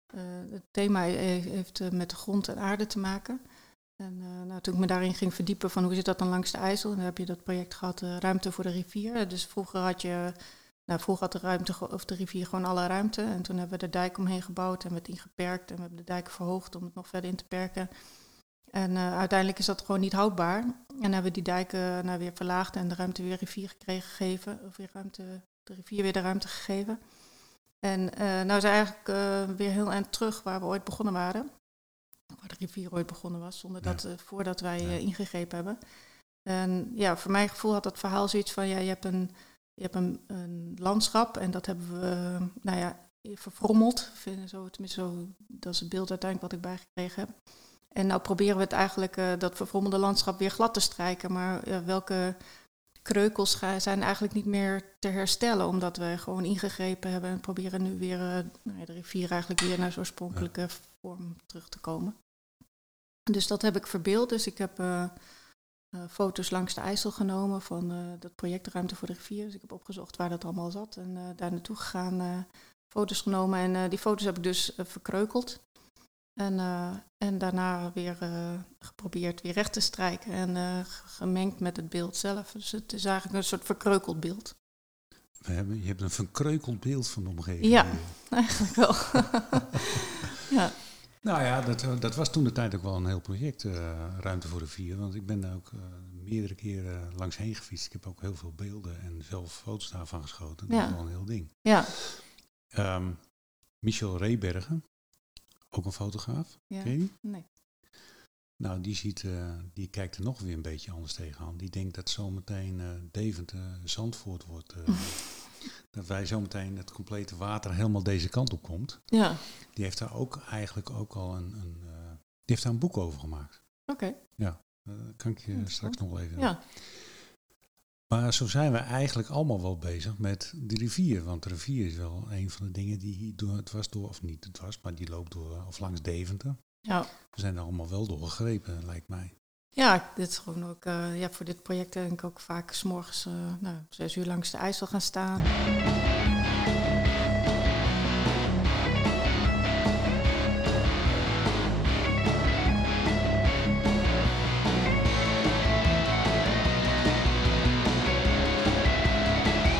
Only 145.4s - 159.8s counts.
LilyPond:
<<
  \new Staff \with { instrumentName = "Lead electric guitar" } { \time 4/4 \key cis \minor \tempo 4 = 150 r8 cis''16 e''8. e''16 fis''16 gis''4 e''4 | e''2 r2 | r8 b'16 cis''16 e''8 fis''8 e''8 e''4 cis''8~ | cis''4. r2 r8 |
r8 cis''16 e''8. e''16 fis''16 gis''4 e''4 | cis''2 r4. cis''8~ | cis''4. e''8 e''8. fis''16 e''8 dis''8~ | dis''4. r2 cis''8~ |
cis''4. e''8 e''8. fis''16 e''8 gis''8 | }
  \new Staff \with { instrumentName = "Distorted electric guitar" } { \clef bass \time 4/4 \key cis \minor <cis, gis, cis>8 <cis, gis,>8 <cis, gis,>8 <cis, gis, cis>8 <cis, gis,>8 <cis, gis, cis>8 <cis, gis,>8 <cis, gis,>8 | <cis, gis, cis>8 <cis, gis,>8 <cis, gis,>8 <cis, gis, cis>8 <b, fis b>8 <b, fis b>8 <b, fis b>8 <b, fis>8 | <cis, gis, cis>8 <cis, gis,>8 <cis, gis,>8 <cis, gis, cis>8 <cis, gis,>8 <cis, gis, cis>8 <cis, gis,>8 <cis, gis,>8 | <cis, gis, cis>8 <cis, gis,>8 <cis, gis,>8 <cis, gis, cis>8 <e, b, e>8 <e, b, e>8 <gis, dis gis>8 <gis, dis>8 |
<cis, gis, cis>8 <cis, gis,>8 <cis, gis,>8 <cis, gis, cis>8 <cis, gis,>8 <cis, gis, cis>8 <cis, gis,>8 <cis, gis,>8 | <cis, gis, cis>8 <cis, gis,>8 <cis, gis,>8 <cis, gis, cis>8 <b, fis b>8 <b, fis b>8 <b, fis b>8 <b, fis>8 | <a, e a>8 <a, e a>8 <a, e a>8 <a, e a>8 <a, e a>8 <a, e a>8 <a, e a>8 <a, e a>8 | <b, fis b>8 <b, fis b>8 <b, fis b>8 <b, fis b>8 <b, fis b>8 <b, fis b>8 <b, fis b>8 <b, fis b>8 |
<cis, gis, cis>8 <cis, gis, cis>8 <cis, gis, cis>8 <cis, gis, cis>8 <cis, gis, cis>8 <cis, gis, cis>8 <cis, gis, cis>8 <e, b, e>8 | }
  \new Staff \with { instrumentName = "Distorted electric guitar" } { \clef bass \time 4/4 \key cis \minor <cis, gis, cis>8 <cis, gis,>8 <cis, gis,>8 <cis, gis, cis>8 <cis, gis,>8 <cis, gis, cis>8 <cis, gis,>8 <cis, gis,>8 | <cis, gis, cis>8 <cis, gis,>8 <cis, gis,>8 <cis, gis, cis>8 <b, fis b>8 <b, fis b>8 <b, fis b>8 <b, fis>8 | <cis, gis, cis>8 <cis, gis,>8 <cis, gis,>8 <cis, gis, cis>8 <cis, gis,>8 <cis, gis, cis>8 <cis, gis,>8 <cis, gis,>8 | <cis, gis, cis>8 <cis, gis,>8 <cis, gis,>8 <cis, gis, cis>8 <e, b, e>8 <e, b, e>8 <gis, dis gis>8 <gis, dis>8 |
<cis, gis, cis>8 <cis, gis,>8 <cis, gis,>8 <cis, gis, cis>8 <cis, gis,>8 <cis, gis, cis>8 <cis, gis,>8 <cis, gis,>8 | <cis, gis, cis>8 <cis, gis,>8 <cis, gis,>8 <cis, gis, cis>8 <b, fis b>8 <b, fis b>8 <b, fis b>8 <b, fis>8 | <a, e a>8 <a, e a>8 <a, e a>8 <a, e a>8 <a, e a>8 <a, e a>8 <a, e a>8 <a, e a>8 | <b, fis b>8 <b, fis b>8 <b, fis b>8 <b, fis b>8 <b, fis b>8 <b, fis b>8 <b, fis b>8 <b, fis b>8 |
<cis, gis, cis>8 <cis, gis, cis>8 <cis, gis, cis>8 <cis, gis, cis>8 <cis, gis, cis>8 <cis, gis, cis>8 <cis, gis, cis>8 <e, b, e>8 | }
  \new Staff \with { instrumentName = "Picked electric bass" } { \clef bass \time 4/4 \key cis \minor cis,,8 cis,,8 cis,,4 cis,,4 cis,,4 | cis,,4 cis,,8 a,,8 b,,8 b,,8 b,,8 dis,,8 | cis,,8 cis,,8 cis,,4 cis,,4 cis,,4 | cis,,4 cis,,8 dis,,8 e,,8 a,,8 gis,,8 gis,,8 |
cis,,8 cis,,8 cis,,4 cis,,4 cis,,4 | cis,,4 cis,,8 ais,,8 b,,8 b,,8 b,,8 gis,,8 | a,,4 a,,8 a,,8 e,8 a,,8 a,,8 ais,,8 | b,,8 b,,8 b,,8 b,,8 a,,8 b,8 b,,8 bis,,8 |
cis,,4 cis,,8 cis,,8 gis,,8 cis,,8 cis,,8 e,,8 | }
  \new DrumStaff \with { instrumentName = "Drums" } \drummode { \time 4/4 <hho bd>4 <hho sn>8 bd8 <hho bd>4 <hho sn>4 | <hho bd>4 <hho sn>8 bd8 <hho bd>4 <hho sn>4 | <hho bd>4 <hho sn>8 bd8 <hho bd>4 <hho sn>4 | <hho bd>4 <hho sn>8 bd8 <hho bd>4 <hho sn>4 |
<hho bd>4 <hho sn>8 bd8 <hho bd>4 <hho sn>4 | <hho bd>4 <hho sn>8 bd8 <hho bd>4 <hho sn>4 | <cymc bd>8 cymc16 sn16 <cymc sn>8 <cymc bd>8 <cymc bd>8 cymc8 <cymc sn>8 cymc8 | <cymc bd>8 cymc16 sn16 <cymc sn>8 <cymc bd>8 <cymc bd>8 <cymc bd>8 <cymc sn>8 cymc8 |
<cymc bd>8 cymc16 sn16 <cymc sn>8 <cymc bd>8 <cymc bd>8 cymc8 <cymc sn>8 <cymc bd>8 | }
>>